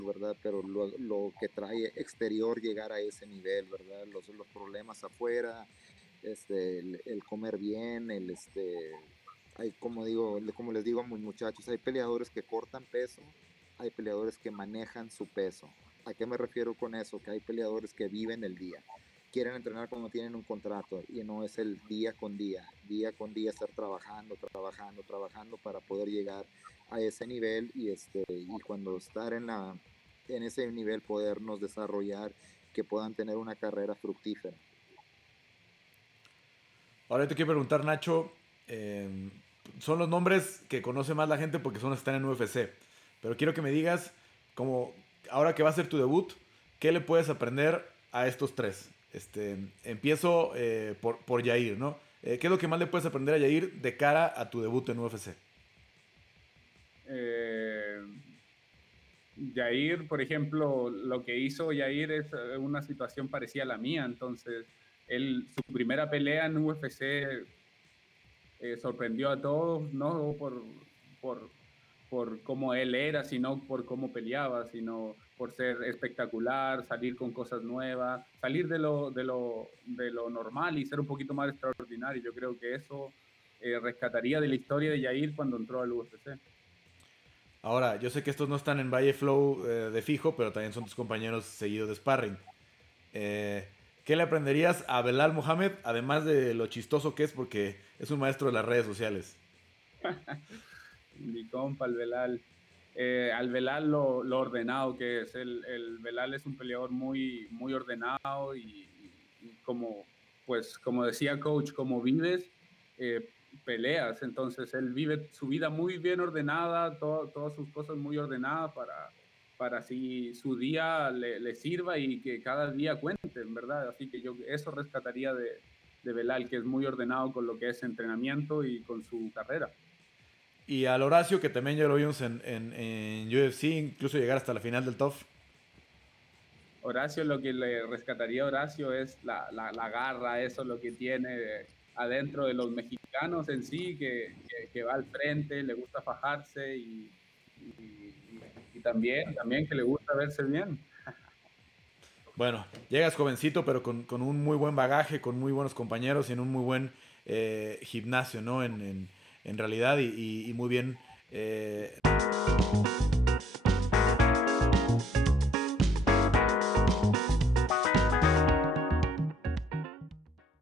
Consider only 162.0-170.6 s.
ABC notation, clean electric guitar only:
X:1
M:4/4
L:1/16
Q:"Swing 16ths" 1/4=112
K:G#m
V:1 name="Clean electric guitar"
[B,FA] z2 [B,FA] z2 [B,FA] z2 [B,FA] z2 [B,FA] z2 [B,FA] | [CGA] z [CGc] [CGc] [CGA] z2 [CGc] z2 [CGA] z3 [CGA] z | [B,FA] z2 [B,FA] z2 [B,FA] z2 [B,FA] z2 [B,FA] z2 [CFA] | [CFA] z [CFc] [CFc] [CFA] z2 [CFc] z [CFA] [CFA] z3 [CFA] z |]